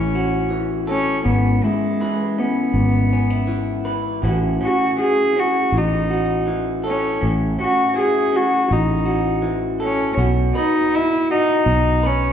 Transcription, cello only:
0.00 0.52 C#4 medium
0.90 1.24 C#4 medium
1.27 1.65 B3 medium
1.64 2.41 G#3 medium
2.39 3.87 B3 medium
4.64 4.98 F#4 medium
5.01 5.41 G#4 medium
5.39 5.79 F#4 medium
5.77 6.50 D#4 medium
6.87 7.21 C#4 medium
7.62 7.96 F#4 medium
7.99 8.38 G#4 medium
8.36 8.74 F#4 medium
8.72 9.45 D#4 medium
9.83 10.17 C#4 medium
10.56 10.96 D#4 medium
10.95 11.31 E4 medium
11.31 12.07 D#4 medium
12.06 12.32 C#4 medium

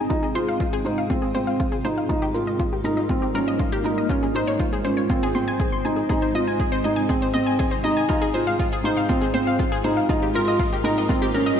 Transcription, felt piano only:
0.10 0.24 D#4 medium
0.35 0.63 F4 medium
0.85 0.99 D#4 medium
1.10 1.24 C4 medium
1.35 1.63 C4 medium
1.85 1.99 D#4 medium
2.09 2.23 D#4 medium
2.34 2.63 F4 medium
2.84 2.99 D#4 medium
3.10 3.24 C4 medium
3.34 3.63 C#4 medium
3.84 3.98 D#4 medium
4.10 4.24 C#4 medium
4.35 4.63 D#4 medium
4.84 4.99 C#4 medium
5.10 5.24 C4 medium
5.35 5.63 C4 medium
5.85 5.99 D#4 medium
6.10 6.24 D#4 medium
6.35 6.63 F4 medium
6.85 6.99 D#4 medium
7.10 7.24 C4 medium
7.34 7.63 C4 medium
7.84 7.99 D#4 medium
8.10 8.24 D#4 loud
8.35 8.63 F4 medium
8.84 8.98 D#4 medium
9.10 9.24 C4 medium
9.34 9.63 C4 medium
9.84 9.99 D#4 medium
10.09 10.23 D#4 loud
10.34 10.63 F4 medium
10.84 10.98 D#4 medium
11.09 11.23 C4 medium
11.34 11.60 C#4 medium

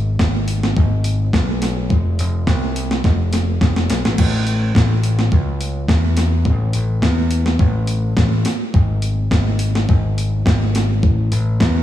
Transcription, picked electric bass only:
0.00 0.15 G#1 loud
0.20 0.72 G#1 loud
0.77 1.29 G#1 loud
1.34 1.92 B1 loud
1.90 2.16 F1 medium
2.19 2.45 F1 loud
2.47 3.00 C2 loud
3.04 3.57 F1 loud
3.61 3.87 F1 loud
3.90 4.03 B1 medium
4.04 4.17 A1 medium
4.19 4.71 A1 medium
4.75 5.28 A1 medium
5.32 5.85 C#2 medium
5.88 6.47 E2 loud
6.46 6.72 A1 loud
6.74 7.01 A1 medium
7.02 7.56 E2 loud
7.60 8.13 A1 loud
8.17 8.43 A1 loud
8.74 9.27 G#1 medium
9.31 9.85 G#1 loud
9.89 10.42 G#1 medium
10.46 11.03 G#1 loud
11.03 11.29 A1 loud
11.32 11.58 A1 loud
11.60 11.82 E2 loud

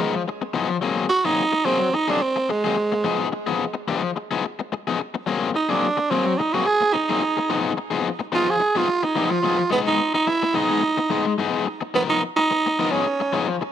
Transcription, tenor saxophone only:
0.00 0.24 G#3 medium
1.09 1.27 F#4 loud
1.25 1.67 D#4 loud
1.65 1.96 C4 loud
1.94 2.11 D#4 medium
2.10 2.24 D4 medium
2.22 2.52 C4 loud
2.50 3.34 G#3 medium
5.56 5.71 D#4 medium
5.70 6.12 D4 medium
6.11 6.40 C4 medium
6.38 6.55 D#4 medium
6.54 6.68 F#4 loud
6.66 6.95 G#4 loud
6.93 7.77 D#4 loud
8.35 8.52 F4 loud
8.50 8.79 G#4 loud
8.77 9.06 F4 loud
9.04 9.32 D#4 medium
9.30 9.72 F4 medium
9.72 9.79 B3 medium
9.87 10.13 D#4 loud
10.14 10.29 D#4 loud
10.28 10.57 E4 medium
10.56 11.39 D#4 loud
11.95 12.02 B3 medium
12.09 12.22 D#4 loud
12.36 12.92 D#4 loud
12.91 13.48 C#4 medium

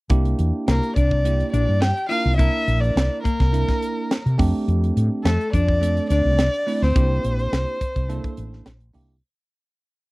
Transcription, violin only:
0.69 0.95 A#4 medium
0.96 1.49 D5 medium
1.52 1.82 D5 medium
1.80 2.08 G5 medium
2.08 2.35 F5 medium
2.36 2.82 E5 medium
2.81 3.22 D5 medium
3.23 4.34 A#4 medium
5.24 5.51 A4 medium
5.52 6.06 D5 medium
6.09 6.84 D5 loud
6.82 8.66 C5 medium

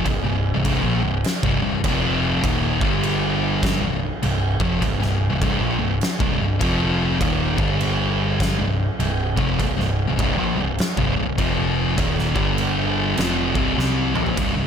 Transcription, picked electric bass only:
0.05 0.23 C1 medium
0.24 0.52 C1 medium
0.54 0.64 C1 medium
0.65 0.82 C1 loud
0.84 1.01 A#1 medium
1.03 1.23 C1 medium
1.43 1.61 C1 medium
1.62 1.83 C1 medium
1.84 2.39 F1 loud
2.43 2.78 D#1 loud
2.82 3.78 G1 loud
3.81 4.09 C1 medium
4.23 4.58 C1 medium
4.60 4.80 F1 loud
4.82 5.00 C1 medium
5.00 5.28 C1 medium
5.30 5.41 C1 medium
5.42 5.59 C1 loud
5.61 5.78 A#1 medium
5.79 6.00 C1 medium
6.20 6.37 C1 medium
6.39 6.59 C1 medium
6.61 7.17 F1 loud
7.21 7.56 D#1 loud
7.59 8.55 G1 loud
8.59 8.86 C1 medium
8.99 9.34 C1 medium
9.37 9.58 F1 loud
9.60 9.77 C1 medium
9.78 10.06 C1 medium
10.08 10.18 C1 medium
10.19 10.36 C1 loud
10.38 10.55 A#1 medium
10.57 10.77 C1 medium
10.97 11.15 C1 medium
11.17 11.37 C1 medium
11.38 11.94 F1 loud
11.98 12.33 D#1 loud
12.35 13.13 G1 loud
13.18 13.53 F1 loud
13.55 13.76 C1 medium
13.78 14.13 C2 loud
14.15 14.35 A#1 loud
14.37 14.55 C1 medium
14.57 14.67 C1 medium

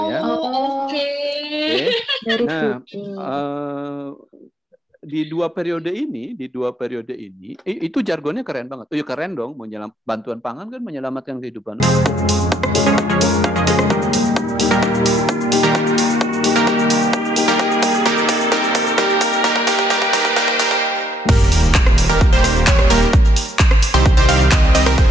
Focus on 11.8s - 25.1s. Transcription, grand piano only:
11.80 12.04 G#3 medium
11.80 12.07 C4 medium
11.80 12.06 F4 medium
11.80 12.07 G#4 medium
12.04 12.72 G#3 medium
12.04 12.72 C#4 medium
12.04 12.72 F4 medium
12.04 12.73 G#4 medium
12.74 13.18 G#3 medium
12.74 13.19 C#4 medium
12.74 13.19 F4 medium
12.74 13.19 G#4 medium
13.20 13.64 G#3 medium
13.20 13.64 C#4 medium
13.20 13.64 F4 medium
13.20 13.65 A#4 loud
13.67 13.87 G#3 medium
13.67 13.87 C#4 medium
13.67 13.88 F4 medium
13.67 13.88 G#4 medium
13.89 14.56 G3 medium
13.89 14.57 A#3 medium
13.89 14.57 D#4 medium
13.89 14.57 G4 medium
14.58 14.80 G3 medium
14.58 14.80 A#3 medium
14.58 14.81 D#4 medium
14.58 14.81 G4 medium
14.81 15.48 G3 medium
14.81 15.49 A#3 medium
14.81 15.49 D#4 medium
14.81 15.50 G4 medium
15.51 15.72 G3 medium
15.51 15.73 A#3 medium
15.51 15.73 D#4 medium
15.51 15.74 G4 loud
15.74 16.41 G3 medium
15.74 16.41 A#3 medium
15.74 16.42 D#4 medium
15.74 16.42 G4 medium
16.43 16.64 G3 medium
16.43 16.65 A#3 medium
16.43 16.66 D#4 medium
16.43 16.66 G4 loud
16.66 17.33 G3 medium
16.66 17.33 A#3 medium
16.66 17.34 D#4 medium
16.66 17.34 G4 medium
17.35 17.57 G3 medium
17.35 17.57 A#3 medium
17.35 17.58 D#4 medium
17.35 17.58 G4 loud
17.58 18.03 G3 medium
17.58 18.04 A#3 medium
17.58 18.04 D#4 medium
17.58 18.04 G4 medium
18.04 18.49 G3 medium
18.04 18.50 A#3 medium
18.04 18.50 D#4 medium
18.04 18.51 G4 medium
18.51 18.95 G3 medium
18.51 18.96 A#3 medium
18.51 18.96 D#4 medium
18.51 18.97 G4 medium
18.97 19.41 G3 medium
18.97 19.42 A#3 medium
18.97 19.42 D#4 medium
18.97 19.43 G4 medium
19.43 19.64 G3 medium
19.43 19.65 A#3 medium
19.43 19.66 D#4 medium
19.43 19.66 G4 loud
19.66 19.88 G3 medium
19.66 19.88 A#3 medium
19.66 19.89 D#4 medium
19.66 19.89 G4 loud
19.89 20.11 G3 medium
19.89 20.11 A#3 medium
19.89 20.12 D#4 medium
19.89 20.12 G4 loud
20.12 20.34 G3 medium
20.12 20.34 A#3 medium
20.12 20.35 D#4 medium
20.12 20.35 G4 medium
20.35 20.57 G3 medium
20.35 20.57 A#3 medium
20.35 20.58 D#4 medium
20.35 20.58 G4 medium
20.58 20.80 G3 medium
20.58 20.80 A#3 medium
20.58 20.81 D#4 medium
20.58 20.81 G4 medium

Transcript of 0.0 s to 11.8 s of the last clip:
ya. Oh, Oh. oke. Oke. Dari Nah. Eh, di dua periode ini, di dua periode ini, itu jargonnya keren banget. Oh ya keren dong, menyelam, bantuan pangan kan menyelamatkan kehidupan